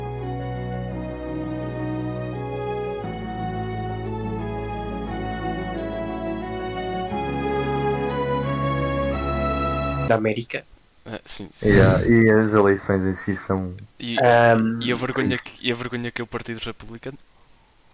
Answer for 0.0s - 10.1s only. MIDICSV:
0, 0, Header, 1, 11, 480
1, 0, Start_track
1, 0, Tempo, 701754
1, 631, Time_signature, 3, 2, 24, 8
1, 2079, Tempo, 674916
1, 5439, Tempo, 688863
1, 7055, End_track
2, 0, Start_track
2, 0, Title_t, "Flute"
2, 0, Program_c, 0, 73
2, 0, Note_on_c, 0, 80, 59
2, 144, Note_on_c, 0, 78, 57
2, 154, Note_off_c, 0, 80, 0
2, 618, Note_off_c, 0, 78, 0
2, 622, Note_on_c, 0, 75, 71
2, 1592, Note_on_c, 0, 80, 78
2, 1603, Note_off_c, 0, 75, 0
2, 2066, Note_off_c, 0, 80, 0
2, 2070, Note_on_c, 0, 78, 69
2, 2798, Note_on_c, 0, 81, 76
2, 2808, Note_off_c, 0, 78, 0
2, 3048, Note_on_c, 0, 80, 85
2, 3059, Note_off_c, 0, 81, 0
2, 3362, Note_off_c, 0, 80, 0
2, 3532, Note_on_c, 0, 78, 81
2, 3983, Note_off_c, 0, 78, 0
2, 4004, Note_on_c, 0, 76, 94
2, 4479, Note_on_c, 0, 78, 88
2, 4490, Note_off_c, 0, 76, 0
2, 4960, Note_off_c, 0, 78, 0
2, 4964, Note_on_c, 0, 80, 98
2, 5678, Note_on_c, 0, 83, 102
2, 5688, Note_off_c, 0, 80, 0
2, 5908, Note_off_c, 0, 83, 0
2, 5912, Note_on_c, 0, 85, 99
2, 6381, Note_on_c, 0, 88, 102
2, 6392, Note_off_c, 0, 85, 0
2, 7055, Note_off_c, 0, 88, 0
2, 7055, End_track
3, 0, Start_track
3, 0, Title_t, "Violin section"
3, 0, Program_c, 1, 48
3, 0, Note_on_c, 1, 80, 67
3, 154, Note_off_c, 1, 80, 0
3, 156, Note_on_c, 1, 78, 60
3, 628, Note_on_c, 1, 75, 67
3, 631, Note_off_c, 1, 78, 0
3, 1585, Note_off_c, 1, 75, 0
3, 1604, Note_on_c, 1, 80, 80
3, 2074, Note_on_c, 1, 78, 70
3, 2079, Note_off_c, 1, 80, 0
3, 2789, Note_off_c, 1, 78, 0
3, 2803, Note_on_c, 1, 81, 69
3, 3047, Note_off_c, 1, 81, 0
3, 3050, Note_on_c, 1, 80, 81
3, 3522, Note_off_c, 1, 80, 0
3, 3529, Note_on_c, 1, 78, 85
3, 4009, Note_on_c, 1, 76, 81
3, 4010, Note_off_c, 1, 78, 0
3, 4487, Note_off_c, 1, 76, 0
3, 4488, Note_on_c, 1, 78, 98
3, 4962, Note_on_c, 1, 80, 107
3, 4965, Note_off_c, 1, 78, 0
3, 5660, Note_off_c, 1, 80, 0
3, 5677, Note_on_c, 1, 83, 92
3, 5913, Note_on_c, 1, 85, 103
3, 5916, Note_off_c, 1, 83, 0
3, 6390, Note_off_c, 1, 85, 0
3, 6396, Note_on_c, 1, 88, 112
3, 7055, Note_off_c, 1, 88, 0
3, 7055, End_track
4, 0, Start_track
4, 0, Title_t, "Violin section"
4, 0, Program_c, 2, 48
4, 0, Note_on_c, 2, 80, 62
4, 153, Note_on_c, 2, 78, 63
4, 157, Note_off_c, 2, 80, 0
4, 626, Note_on_c, 2, 75, 73
4, 630, Note_off_c, 2, 78, 0
4, 1584, Note_off_c, 2, 75, 0
4, 1603, Note_on_c, 2, 80, 90
4, 2079, Note_off_c, 2, 80, 0
4, 2079, Note_on_c, 2, 78, 70
4, 2792, Note_off_c, 2, 78, 0
4, 2810, Note_on_c, 2, 81, 81
4, 3050, Note_off_c, 2, 81, 0
4, 3051, Note_on_c, 2, 80, 88
4, 3530, Note_on_c, 2, 78, 88
4, 3532, Note_off_c, 2, 80, 0
4, 4011, Note_off_c, 2, 78, 0
4, 4017, Note_on_c, 2, 76, 85
4, 4487, Note_on_c, 2, 78, 103
4, 4491, Note_off_c, 2, 76, 0
4, 4964, Note_off_c, 2, 78, 0
4, 4967, Note_on_c, 2, 80, 101
4, 5677, Note_off_c, 2, 80, 0
4, 5681, Note_on_c, 2, 83, 96
4, 5913, Note_off_c, 2, 83, 0
4, 5924, Note_on_c, 2, 85, 110
4, 6386, Note_off_c, 2, 85, 0
4, 6400, Note_on_c, 2, 88, 107
4, 7055, Note_off_c, 2, 88, 0
4, 7055, End_track
5, 0, Start_track
5, 0, Title_t, "Clarinet"
5, 0, Program_c, 3, 71
5, 0, Note_on_c, 3, 68, 59
5, 156, Note_on_c, 3, 66, 66
5, 166, Note_off_c, 3, 68, 0
5, 637, Note_on_c, 3, 63, 80
5, 647, Note_off_c, 3, 66, 0
5, 1604, Note_on_c, 3, 68, 75
5, 1614, Note_off_c, 3, 63, 0
5, 2079, Note_off_c, 3, 68, 0
5, 2088, Note_on_c, 3, 66, 62
5, 2808, Note_on_c, 3, 69, 65
5, 2818, Note_off_c, 3, 66, 0
5, 3053, Note_on_c, 3, 68, 77
5, 3064, Note_off_c, 3, 69, 0
5, 3364, Note_off_c, 3, 68, 0
5, 3529, Note_on_c, 3, 66, 89
5, 4011, Note_on_c, 3, 64, 94
5, 4022, Note_off_c, 3, 66, 0
5, 4483, Note_on_c, 3, 66, 90
5, 4494, Note_off_c, 3, 64, 0
5, 4962, Note_off_c, 3, 66, 0
5, 4974, Note_on_c, 3, 68, 107
5, 5675, Note_on_c, 3, 71, 87
5, 5685, Note_off_c, 3, 68, 0
5, 5917, Note_on_c, 3, 73, 106
5, 5928, Note_off_c, 3, 71, 0
5, 6397, Note_on_c, 3, 76, 111
5, 6407, Note_off_c, 3, 73, 0
5, 7055, Note_off_c, 3, 76, 0
5, 7055, End_track
6, 0, Start_track
6, 0, Title_t, "Viola section"
6, 0, Program_c, 4, 48
6, 0, Note_on_c, 4, 68, 65
6, 151, Note_on_c, 4, 66, 77
6, 152, Note_off_c, 4, 68, 0
6, 626, Note_on_c, 4, 63, 83
6, 629, Note_off_c, 4, 66, 0
6, 1603, Note_off_c, 4, 63, 0
6, 1604, Note_on_c, 4, 68, 97
6, 2070, Note_off_c, 4, 68, 0
6, 2074, Note_on_c, 4, 66, 85
6, 2800, Note_on_c, 4, 69, 91
6, 2803, Note_off_c, 4, 66, 0
6, 3043, Note_on_c, 4, 68, 103
6, 3045, Note_off_c, 4, 69, 0
6, 3528, Note_off_c, 4, 68, 0
6, 3530, Note_on_c, 4, 66, 114
6, 4001, Note_off_c, 4, 66, 0
6, 4018, Note_on_c, 4, 64, 95
6, 4491, Note_off_c, 4, 64, 0
6, 4495, Note_on_c, 4, 66, 111
6, 4958, Note_off_c, 4, 66, 0
6, 4973, Note_on_c, 4, 68, 127
6, 5666, Note_off_c, 4, 68, 0
6, 5673, Note_on_c, 4, 71, 117
6, 5914, Note_off_c, 4, 71, 0
6, 5916, Note_on_c, 4, 73, 118
6, 6391, Note_on_c, 4, 76, 120
6, 6392, Note_off_c, 4, 73, 0
6, 7055, Note_off_c, 4, 76, 0
6, 7055, End_track
7, 0, Start_track
7, 0, Title_t, "Harp"
7, 0, Program_c, 5, 46
7, 0, Note_on_c, 5, 47, 55
7, 0, Note_on_c, 5, 54, 40
7, 0, Note_on_c, 5, 59, 33
7, 0, Note_on_c, 5, 61, 39
7, 0, Note_on_c, 5, 66, 46
7, 0, Note_on_c, 5, 71, 39
7, 0, Note_on_c, 5, 83, 49
7, 34, Note_on_c, 5, 73, 42
7, 139, Note_off_c, 5, 71, 0
7, 147, Note_on_c, 5, 71, 48
7, 260, Note_off_c, 5, 54, 0
7, 268, Note_on_c, 5, 54, 46
7, 378, Note_off_c, 5, 59, 0
7, 386, Note_on_c, 5, 59, 42
7, 496, Note_off_c, 5, 54, 0
7, 504, Note_on_c, 5, 54, 40
7, 618, Note_off_c, 5, 47, 0
7, 626, Note_on_c, 5, 47, 64
7, 736, Note_off_c, 5, 59, 0
7, 744, Note_on_c, 5, 59, 45
7, 855, Note_off_c, 5, 61, 0
7, 863, Note_on_c, 5, 61, 44
7, 973, Note_off_c, 5, 71, 0
7, 981, Note_on_c, 5, 71, 44
7, 1097, Note_off_c, 5, 66, 0
7, 1105, Note_on_c, 5, 66, 51
7, 1217, Note_off_c, 5, 73, 0
7, 1225, Note_on_c, 5, 73, 52
7, 1339, Note_off_c, 5, 83, 0
7, 1348, Note_on_c, 5, 83, 56
7, 1467, Note_off_c, 5, 73, 0
7, 1475, Note_on_c, 5, 73, 52
7, 1591, Note_off_c, 5, 71, 0
7, 1599, Note_on_c, 5, 71, 53
7, 1707, Note_off_c, 5, 54, 0
7, 1715, Note_on_c, 5, 54, 44
7, 1831, Note_off_c, 5, 59, 0
7, 1839, Note_on_c, 5, 59, 44
7, 1946, Note_off_c, 5, 54, 0
7, 1954, Note_on_c, 5, 54, 42
7, 2071, Note_on_c, 5, 45, 72
7, 2095, Note_off_c, 5, 83, 0
7, 2096, Note_off_c, 5, 59, 0
7, 2096, Note_off_c, 5, 71, 0
7, 2097, Note_off_c, 5, 47, 0
7, 2188, Note_off_c, 5, 54, 0
7, 2197, Note_on_c, 5, 54, 51
7, 2324, Note_on_c, 5, 64, 50
7, 2433, Note_off_c, 5, 73, 0
7, 2441, Note_on_c, 5, 73, 55
7, 2557, Note_off_c, 5, 66, 0
7, 2566, Note_on_c, 5, 66, 50
7, 2688, Note_on_c, 5, 76, 49
7, 2810, Note_on_c, 5, 85, 64
7, 2924, Note_off_c, 5, 76, 0
7, 2933, Note_on_c, 5, 76, 53
7, 3043, Note_off_c, 5, 73, 0
7, 3051, Note_on_c, 5, 73, 63
7, 3164, Note_off_c, 5, 54, 0
7, 3172, Note_on_c, 5, 54, 56
7, 3295, Note_on_c, 5, 52, 47
7, 3411, Note_off_c, 5, 54, 0
7, 3420, Note_on_c, 5, 54, 48
7, 3530, Note_off_c, 5, 45, 0
7, 3539, Note_on_c, 5, 45, 71
7, 3588, Note_off_c, 5, 61, 0
7, 3652, Note_off_c, 5, 52, 0
7, 3771, Note_off_c, 5, 64, 0
7, 3780, Note_on_c, 5, 64, 57
7, 3889, Note_off_c, 5, 73, 0
7, 3897, Note_on_c, 5, 73, 57
7, 4003, Note_off_c, 5, 66, 0
7, 4012, Note_on_c, 5, 66, 63
7, 4130, Note_off_c, 5, 76, 0
7, 4138, Note_on_c, 5, 76, 66
7, 4246, Note_off_c, 5, 85, 0
7, 4254, Note_on_c, 5, 85, 71
7, 4364, Note_off_c, 5, 76, 0
7, 4372, Note_on_c, 5, 76, 60
7, 4481, Note_off_c, 5, 73, 0
7, 4489, Note_on_c, 5, 73, 66
7, 4604, Note_off_c, 5, 54, 0
7, 4613, Note_on_c, 5, 54, 61
7, 4729, Note_on_c, 5, 52, 60
7, 4846, Note_off_c, 5, 54, 0
7, 4854, Note_on_c, 5, 54, 61
7, 4971, Note_on_c, 5, 49, 80
7, 4984, Note_off_c, 5, 66, 0
7, 4985, Note_off_c, 5, 52, 0
7, 4988, Note_off_c, 5, 45, 0
7, 4988, Note_off_c, 5, 54, 0
7, 5093, Note_on_c, 5, 59, 68
7, 5205, Note_off_c, 5, 64, 0
7, 5214, Note_on_c, 5, 64, 65
7, 5323, Note_off_c, 5, 73, 0
7, 5332, Note_on_c, 5, 73, 64
7, 5450, Note_on_c, 5, 71, 62
7, 5559, Note_off_c, 5, 76, 0
7, 5567, Note_on_c, 5, 76, 67
7, 5679, Note_off_c, 5, 85, 0
7, 5687, Note_on_c, 5, 85, 78
7, 5796, Note_off_c, 5, 76, 0
7, 5804, Note_on_c, 5, 76, 63
7, 5920, Note_off_c, 5, 73, 0
7, 5929, Note_on_c, 5, 73, 72
7, 6040, Note_off_c, 5, 59, 0
7, 6049, Note_on_c, 5, 59, 66
7, 6160, Note_on_c, 5, 56, 61
7, 6272, Note_off_c, 5, 59, 0
7, 6280, Note_on_c, 5, 59, 61
7, 6395, Note_off_c, 5, 49, 0
7, 6403, Note_on_c, 5, 49, 85
7, 6512, Note_off_c, 5, 56, 0
7, 6521, Note_on_c, 5, 56, 63
7, 6636, Note_off_c, 5, 64, 0
7, 6644, Note_on_c, 5, 64, 64
7, 6755, Note_off_c, 5, 73, 0
7, 6763, Note_on_c, 5, 73, 66
7, 6878, Note_off_c, 5, 71, 0
7, 6887, Note_on_c, 5, 71, 65
7, 7001, Note_off_c, 5, 76, 0
7, 7009, Note_on_c, 5, 76, 68
7, 7055, Note_off_c, 5, 49, 0
7, 7055, Note_off_c, 5, 56, 0
7, 7055, Note_off_c, 5, 59, 0
7, 7055, Note_off_c, 5, 64, 0
7, 7055, Note_off_c, 5, 71, 0
7, 7055, Note_off_c, 5, 73, 0
7, 7055, Note_off_c, 5, 76, 0
7, 7055, Note_off_c, 5, 85, 0
7, 7055, End_track
8, 0, Start_track
8, 0, Title_t, "Grand piano"
8, 0, Program_c, 6, 0
8, 0, Control_c, 6, 64, 127
8, 0, Note_on_c, 6, 35, 56
8, 0, Note_on_c, 6, 52, 35
8, 0, Note_on_c, 6, 54, 43
8, 0, Note_on_c, 6, 56, 40
8, 0, Note_on_c, 6, 66, 40
8, 35, Note_off_c, 6, 54, 0
8, 35, Note_on_c, 6, 54, 39
8, 109, Note_off_c, 6, 66, 0
8, 156, Note_on_c, 6, 61, 44
8, 225, Note_off_c, 6, 54, 0
8, 270, Note_on_c, 6, 73, 45
8, 345, Note_off_c, 6, 61, 0
8, 388, Note_on_c, 6, 75, 36
8, 463, Note_off_c, 6, 73, 0
8, 505, Note_on_c, 6, 73, 43
8, 510, Note_off_c, 6, 75, 0
8, 603, Note_off_c, 6, 35, 0
8, 625, Note_on_c, 6, 35, 54
8, 644, Control_c, 6, 64, 0
8, 649, Note_off_c, 6, 56, 0
8, 650, Note_off_c, 6, 52, 0
8, 699, Note_off_c, 6, 73, 0
8, 742, Note_on_c, 6, 54, 42
8, 753, Control_c, 6, 64, 127
8, 863, Note_on_c, 6, 52, 40
8, 936, Note_off_c, 6, 54, 0
8, 980, Note_on_c, 6, 54, 42
8, 985, Note_off_c, 6, 52, 0
8, 1101, Note_on_c, 6, 56, 42
8, 1177, Note_off_c, 6, 54, 0
8, 1227, Note_off_c, 6, 56, 0
8, 1227, Note_on_c, 6, 54, 46
8, 1354, Note_on_c, 6, 66, 42
8, 1430, Note_off_c, 6, 54, 0
8, 1477, Note_on_c, 6, 54, 44
8, 1555, Note_off_c, 6, 66, 0
8, 1609, Note_on_c, 6, 61, 48
8, 1676, Note_off_c, 6, 54, 0
8, 1730, Note_on_c, 6, 73, 44
8, 1800, Note_off_c, 6, 61, 0
8, 1846, Note_on_c, 6, 75, 38
8, 1918, Note_off_c, 6, 73, 0
8, 1962, Note_on_c, 6, 73, 50
8, 1963, Note_off_c, 6, 75, 0
8, 2050, Note_off_c, 6, 35, 0
8, 2077, Note_on_c, 6, 33, 66
8, 2079, Note_off_c, 6, 73, 0
8, 2093, Control_c, 6, 64, 0
8, 2193, Control_c, 6, 64, 127
8, 2206, Note_on_c, 6, 54, 44
8, 2319, Note_on_c, 6, 52, 42
8, 2398, Note_off_c, 6, 54, 0
8, 2442, Note_off_c, 6, 52, 0
8, 2448, Note_on_c, 6, 54, 47
8, 2565, Note_on_c, 6, 56, 40
8, 2639, Note_off_c, 6, 54, 0
8, 2686, Note_off_c, 6, 56, 0
8, 2687, Note_on_c, 6, 54, 54
8, 2810, Note_on_c, 6, 66, 45
8, 2880, Note_off_c, 6, 54, 0
8, 2928, Note_on_c, 6, 54, 49
8, 3002, Note_off_c, 6, 66, 0
8, 3041, Note_on_c, 6, 64, 56
8, 3121, Note_off_c, 6, 54, 0
8, 3165, Note_on_c, 6, 73, 53
8, 3238, Note_off_c, 6, 64, 0
8, 3288, Note_on_c, 6, 75, 50
8, 3360, Note_off_c, 6, 73, 0
8, 3409, Note_on_c, 6, 73, 49
8, 3410, Note_off_c, 6, 75, 0
8, 3501, Note_off_c, 6, 33, 0
8, 3523, Note_on_c, 6, 33, 63
8, 3543, Control_c, 6, 64, 0
8, 3602, Note_off_c, 6, 73, 0
8, 3643, Note_on_c, 6, 54, 57
8, 3664, Control_c, 6, 64, 127
8, 3762, Note_on_c, 6, 52, 53
8, 3839, Note_off_c, 6, 54, 0
8, 3884, Note_on_c, 6, 54, 52
8, 3887, Note_off_c, 6, 52, 0
8, 4005, Note_on_c, 6, 56, 53
8, 4079, Note_off_c, 6, 54, 0
8, 4125, Note_on_c, 6, 54, 64
8, 4128, Note_off_c, 6, 56, 0
8, 4247, Note_on_c, 6, 66, 60
8, 4319, Note_off_c, 6, 54, 0
8, 4369, Note_on_c, 6, 54, 61
8, 4439, Note_off_c, 6, 66, 0
8, 4485, Note_on_c, 6, 64, 56
8, 4559, Note_off_c, 6, 54, 0
8, 4606, Note_on_c, 6, 73, 59
8, 4677, Note_off_c, 6, 64, 0
8, 4733, Note_on_c, 6, 75, 59
8, 4797, Note_off_c, 6, 73, 0
8, 4849, Note_off_c, 6, 75, 0
8, 4849, Note_on_c, 6, 73, 59
8, 4932, Note_off_c, 6, 33, 0
8, 4966, Note_off_c, 6, 73, 0
8, 4973, Note_on_c, 6, 37, 74
8, 4977, Control_c, 6, 64, 0
8, 5086, Note_on_c, 6, 59, 59
8, 5094, Control_c, 6, 64, 127
8, 5203, Note_on_c, 6, 57, 56
8, 5274, Note_off_c, 6, 59, 0
8, 5321, Note_off_c, 6, 57, 0
8, 5325, Note_on_c, 6, 59, 61
8, 5442, Note_on_c, 6, 61, 58
8, 5512, Note_off_c, 6, 59, 0
8, 5558, Note_off_c, 6, 61, 0
8, 5561, Note_on_c, 6, 59, 68
8, 5681, Note_on_c, 6, 71, 55
8, 5749, Note_off_c, 6, 59, 0
8, 5801, Note_on_c, 6, 59, 69
8, 5869, Note_off_c, 6, 71, 0
8, 5925, Note_on_c, 6, 64, 68
8, 5989, Note_off_c, 6, 59, 0
8, 6038, Note_on_c, 6, 73, 65
8, 6111, Note_off_c, 6, 64, 0
8, 6159, Note_on_c, 6, 75, 55
8, 6226, Note_off_c, 6, 73, 0
8, 6275, Note_off_c, 6, 75, 0
8, 6281, Note_on_c, 6, 73, 66
8, 6367, Note_off_c, 6, 37, 0
8, 6395, Note_on_c, 6, 37, 84
8, 6405, Control_c, 6, 64, 0
8, 6468, Note_off_c, 6, 73, 0
8, 6515, Note_on_c, 6, 59, 64
8, 6532, Control_c, 6, 64, 127
8, 6633, Note_on_c, 6, 57, 59
8, 6708, Note_off_c, 6, 59, 0
8, 6750, Note_on_c, 6, 59, 61
8, 6755, Note_off_c, 6, 57, 0
8, 6869, Note_on_c, 6, 61, 55
8, 6947, Note_off_c, 6, 59, 0
8, 6994, Note_off_c, 6, 61, 0
8, 6996, Note_on_c, 6, 59, 64
8, 7055, Note_off_c, 6, 37, 0
8, 7055, Note_off_c, 6, 59, 0
8, 7055, End_track
9, 0, Start_track
9, 0, Title_t, "French horn section"
9, 0, Program_c, 7, 60
9, 0, Note_on_c, 7, 54, 47
9, 0, Note_on_c, 7, 61, 49
9, 2051, Note_off_c, 7, 54, 0
9, 2051, Note_off_c, 7, 61, 0
9, 2077, Note_on_c, 7, 52, 59
9, 2077, Note_on_c, 7, 61, 67
9, 4845, Note_off_c, 7, 52, 0
9, 4845, Note_off_c, 7, 61, 0
9, 4966, Note_on_c, 7, 61, 72
9, 4967, Note_on_c, 7, 52, 68
9, 7055, Note_off_c, 7, 52, 0
9, 7055, Note_off_c, 7, 61, 0
9, 7055, End_track
10, 0, Start_track
10, 0, Title_t, "Cello section"
10, 0, Program_c, 8, 48
10, 0, Note_on_c, 8, 47, 60
10, 2050, Note_off_c, 8, 47, 0
10, 2081, Note_on_c, 8, 45, 66
10, 4965, Note_off_c, 8, 45, 0
10, 4969, Note_on_c, 8, 49, 88
10, 7055, Note_off_c, 8, 49, 0
10, 7055, End_track
11, 0, Start_track
11, 0, Title_t, "Double bass section"
11, 0, Program_c, 10, 48
11, 0, Note_on_c, 10, 35, 60
11, 2049, Note_off_c, 10, 35, 0
11, 2078, Note_on_c, 10, 33, 74
11, 4964, Note_off_c, 10, 33, 0
11, 4967, Note_on_c, 10, 37, 90
11, 7055, Note_off_c, 10, 37, 0
11, 7055, End_track
0, 0, End_of_file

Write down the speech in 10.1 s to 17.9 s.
na América. Ah, sim, sim. E, ah, e as eleições em si são. E, Ahm, e a vergonha que, e a vergonha que é o Partido Republicano?